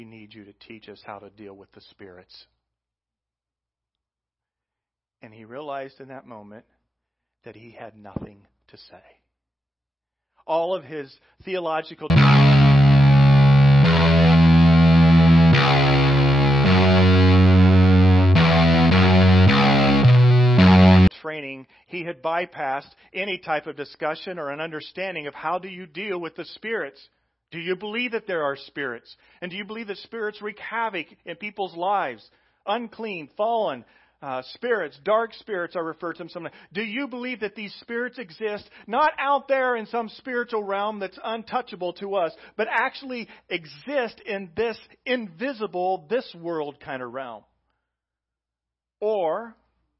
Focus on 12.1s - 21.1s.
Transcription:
X:1
M:4/4
L:1/8
Q:1/4=54
K:C#m
V:1 name="Distorted electric guitar" clef=bass
C,,3 E,,3 C,,2 | F,,3 E,, F,, C,, B,, F,, |]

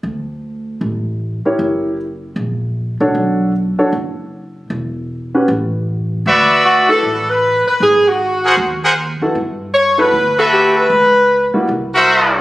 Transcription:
X:1
M:4/4
L:1/8
Q:"Swing" 1/4=155
K:D
V:1 name="Trumpet section"
z8 | z8 | z8 | z8 |
[FBde]4- [FBde] z3 | z3 [^G^A^Bf] z [GABf] z2 | z4 z [FABe]3 | z4 z [F_B=ce]3 |]
V:2 name="Saxophone section"
z8 | z8 | z8 | z8 |
z2 F A2 B2 B | ^G F4 z3 | z2 c B2 A G B- | B3 z4 z |]
V:3 name="Grand piano"
z6 z [EG_Bc]- | [EG_Bc]2 z4 z [DFAc]- | [DFAc]2 z [DFAc] z4 | z3 [CFGB] z4 |
z3 [EFAB] z4 | z6 z [B,EFA] | z3 [B,EFA] z4 | z3 [G,_B,EF] z4 |]
V:4 name="Upright bass" clef=bass
D,,4 A,,,3 z | F,,,4 ^A,,,3 =C,, | B,,,3 z F,,,4 | E,,,4 A,,,4 |
D,,4 A,,,3 z | ^G,,,4 ^D,,3 =F,, | G,,4 D,,4 | C,,3 z =C,,4 |]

